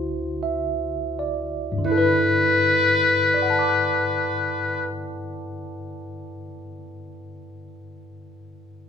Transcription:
0.00 1.83 D2 soft
0.00 1.77 D3 soft
0.00 1.84 E4 soft
0.00 1.87 F#4 soft
0.00 1.89 C5 soft
0.43 1.57 E5 soft
1.19 2.23 D5 soft
1.72 4.78 G2 medium
1.78 4.85 D3 soft
1.85 4.91 E4 soft
1.85 4.89 B4 medium
1.91 4.98 A4 soft
1.98 5.04 B4 medium
3.34 6.36 D5 soft
3.42 6.45 F#5 soft
3.50 6.52 A5 soft
3.59 6.61 D6 soft
3.69 6.71 F#6 soft

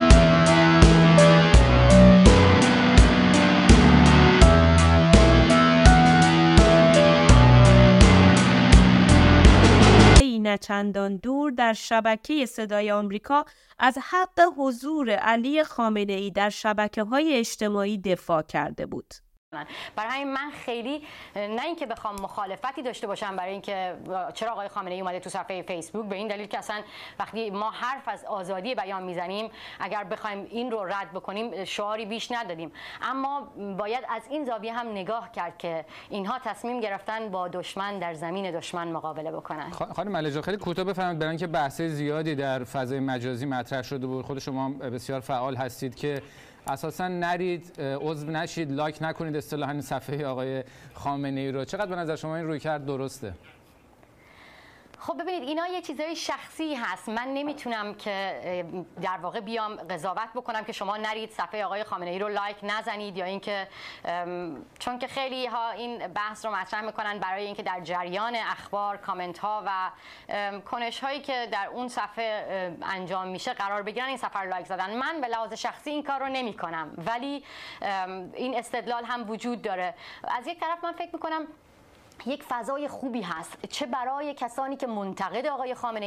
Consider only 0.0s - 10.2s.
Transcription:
0.00 0.82 B3 medium
0.00 0.46 E4 medium
0.00 1.19 E5 loud
0.10 1.54 E3 medium
0.10 kick loud
0.10 closed hi-hat medium
0.46 1.54 E4 medium
0.46 closed hi-hat medium
0.82 1.36 E3 medium
0.82 2.61 B3 medium
0.82 kick loud
0.82 snare loud
0.82 closed hi-hat medium
1.18 1.54 G#4 medium
1.18 1.56 D5 medium
1.18 closed hi-hat medium
1.54 2.08 B1 loud
1.54 3.34 B2 medium
1.54 1.91 C#5 medium
1.54 kick loud
1.54 closed hi-hat medium
1.90 2.96 F#3 medium
1.90 2.28 D5 medium
1.90 closed hi-hat medium
2.26 2.53 F#2 medium
2.26 3.33 D4 medium
2.26 2.98 B4 medium
2.26 kick loud
2.26 snare medium
2.26 closed hi-hat medium
2.62 3.69 B3 medium
2.62 closed hi-hat medium
2.97 4.41 F#3 medium
2.97 kick loud
2.97 closed hi-hat medium
3.34 4.42 D4 medium
3.34 closed hi-hat medium
3.69 4.24 D2 loud
3.69 5.49 B3 medium
3.69 kick loud
3.69 snare loud
3.69 closed hi-hat medium
4.06 4.42 F#4 medium
4.06 closed hi-hat medium
4.42 4.96 E2 loud
4.42 4.76 E3 medium
4.42 5.46 E5 loud
4.42 kick medium
4.42 closed hi-hat medium
4.78 5.84 E3 medium
4.78 closed hi-hat medium
5.13 5.41 B1 medium
5.13 6.20 E4 medium
5.13 kick medium
5.13 snare loud
5.13 closed hi-hat medium
5.49 6.57 B3 medium
5.49 5.88 E5 loud
5.49 closed hi-hat medium
5.85 7.29 E3 medium
5.85 6.60 F#5 loud
5.85 kick loud
5.85 closed hi-hat medium
6.05 snare soft
6.22 7.29 E4 medium
6.22 closed hi-hat medium
6.58 7.12 E3 medium
6.58 7.30 B3 medium
6.58 6.98 E5 medium
6.58 kick loud
6.58 snare loud
6.58 closed hi-hat medium
6.94 7.30 G#4 medium
6.94 9.46 D5 loud
6.94 closed hi-hat medium
7.29 7.84 B1 loud
7.29 9.09 B2 medium
7.29 kick loud
7.29 closed hi-hat medium
7.65 8.72 F#3 medium
7.65 closed hi-hat medium
8.01 8.28 F#2 medium
8.01 9.07 D4 medium
8.01 kick loud
8.01 snare loud
8.01 closed hi-hat medium
8.37 9.44 B3 medium
8.37 closed hi-hat medium
8.72 10.15 F#3 medium
8.72 kick loud
8.72 closed hi-hat medium
9.09 9.42 E1 medium
9.09 10.17 D4 medium
9.09 closed hi-hat medium
9.45 9.77 F#1 medium
9.45 10.16 B3 medium
9.45 kick loud
9.45 snare medium
9.63 snare medium
9.80 10.13 G#1 medium
9.80 10.17 F#4 medium
9.80 snare medium
9.99 snare medium
10.15 10.20 A1 loud
10.15 10.20 A2 medium
10.15 10.20 E3 medium
10.15 kick loud
10.15 crash loud

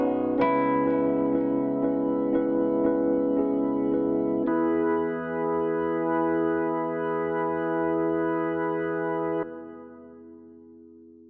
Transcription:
0.00 0.35 B1 medium
0.00 0.35 B2 soft
0.00 0.36 B2 medium
0.00 4.44 B3 soft
0.00 0.36 C#4 soft
0.00 0.38 C#4 medium
0.00 0.36 D#4 medium
0.00 0.41 D#4 medium
0.00 0.41 F#4 medium
0.00 0.44 F#4 medium
0.00 0.40 B4 medium
0.00 0.41 C#5 medium
0.38 4.43 C#2 soft
0.38 4.43 C#3 soft
0.38 4.43 G#3 soft
0.38 0.83 C#4 medium
0.38 4.43 E4 medium
0.38 0.84 E4 medium
0.38 3.34 E4 medium
0.38 0.84 B4 medium
0.85 1.31 C#4 medium
0.85 1.32 E4 soft
0.85 1.32 B4 medium
1.33 1.80 C#4 medium
1.33 1.80 E4 soft
1.33 1.81 B4 soft
1.82 2.30 C#4 medium
1.82 2.30 E4 medium
1.82 2.31 B4 medium
2.33 2.82 C#4 medium
2.33 2.82 E4 medium
2.33 2.83 B4 medium
2.84 3.34 C#4 medium
2.84 3.35 E4 medium
2.84 3.35 B4 medium
3.37 3.88 C#4 medium
3.37 3.89 E4 soft
3.37 3.89 G#4 medium
3.92 4.44 C#4 soft
3.92 4.45 E4 soft
3.92 4.45 B4 medium
4.44 9.42 E3 soft
4.44 9.39 B3 soft
4.44 9.43 E4 soft
4.44 9.42 G#4 soft
4.44 9.43 B4 soft
4.48 9.43 E2 soft
4.48 9.47 G#4 medium

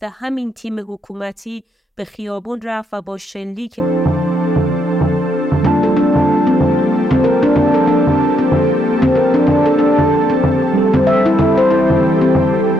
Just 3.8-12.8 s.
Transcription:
3.80 5.61 F3 medium
3.80 10.72 F3 medium
3.80 10.71 C4 medium
3.80 5.62 D4 medium
3.80 12.79 A4 medium
3.80 5.63 C5 medium
3.92 shaker soft
4.06 low conga medium
4.06 shaker medium
4.24 closed hi-hat soft
4.37 closed hi-hat soft
4.37 shaker soft
4.56 low conga medium
4.56 shaker soft
4.69 closed hi-hat soft
4.69 shaker medium
4.88 closed hi-hat soft
4.88 shaker soft
5.01 low conga medium
5.01 shaker soft
5.33 closed hi-hat soft
5.33 shaker medium
5.52 closed hi-hat soft
5.52 low conga medium
5.52 shaker soft
5.63 10.71 G3 medium
5.63 10.72 A#3 medium
5.63 10.72 C4 medium
5.63 5.83 D4 medium
5.63 10.73 F4 medium
5.63 10.71 G4 medium
5.63 10.73 A5 medium
5.63 closed hi-hat soft
5.63 low conga medium
5.63 shaker soft
5.83 5.96 A4 medium
5.83 shaker soft
5.97 6.15 D4 medium
6.15 closed hi-hat soft
6.15 low conga medium
6.15 shaker soft
6.29 closed hi-hat soft
6.29 shaker soft
6.47 7.09 C4 medium
6.47 shaker soft
6.61 low conga medium
6.61 shaker medium
6.79 closed hi-hat soft
6.92 closed hi-hat soft
6.92 shaker soft
7.11 7.23 C4 medium
7.11 low conga medium
7.11 shaker soft
7.24 7.35 A#4 medium
7.24 closed hi-hat soft
7.24 shaker medium
7.43 7.55 D4 medium
7.43 closed hi-hat soft
7.43 shaker soft
7.56 7.74 D4 medium
7.56 low conga medium
7.56 shaker soft
7.74 7.87 A4 medium
7.87 8.06 D4 medium
7.87 closed hi-hat soft
8.07 closed hi-hat soft
8.07 low conga medium
8.07 shaker soft
8.20 closed hi-hat soft
8.20 shaker soft
8.39 9.01 C4 medium
8.52 low conga medium
8.52 shaker medium
8.71 closed hi-hat soft
8.84 closed hi-hat soft
8.84 shaker soft
9.02 9.14 C4 medium
9.02 low conga medium
9.02 shaker soft
9.15 9.26 A#4 medium
9.15 shaker medium
9.34 9.46 D4 medium
9.34 closed hi-hat soft
9.47 9.65 D4 medium
9.47 closed hi-hat soft
9.47 low conga medium
9.47 shaker soft
9.66 9.79 A4 medium
9.79 9.97 D4 medium
9.79 closed hi-hat soft
9.79 shaker medium
9.99 closed hi-hat soft
9.99 low conga medium
9.99 shaker soft
10.12 shaker soft
10.30 10.75 C4 medium
10.44 closed hi-hat soft
10.44 low conga medium
10.44 shaker medium
10.62 closed hi-hat soft
10.62 shaker soft
10.73 12.79 E3 medium
10.73 12.79 G3 medium
10.73 12.79 C4 medium
10.73 12.79 G4 medium
10.73 closed hi-hat soft
10.73 shaker soft
10.78 12.79 A4 medium
10.94 11.06 C4 medium
10.94 low conga medium
10.94 shaker soft
11.07 11.18 E5 medium
11.07 shaker medium
11.26 11.37 E4 medium
11.26 closed hi-hat soft
11.39 11.57 E4 medium
11.39 closed hi-hat soft
11.39 low conga medium
11.39 shaker soft
11.58 11.70 C5 medium
11.58 shaker soft
11.71 11.89 E4 medium
11.71 shaker medium
11.90 closed hi-hat soft
11.90 low conga medium
11.90 shaker soft
12.03 closed hi-hat soft
12.03 shaker soft
12.21 12.79 C4 medium
12.21 shaker soft
12.35 closed hi-hat medium
12.35 low conga medium
12.35 shaker medium
12.54 closed hi-hat soft
12.67 shaker soft

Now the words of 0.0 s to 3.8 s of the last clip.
همین تیم حکومتی به خیابون رفت و با شلیک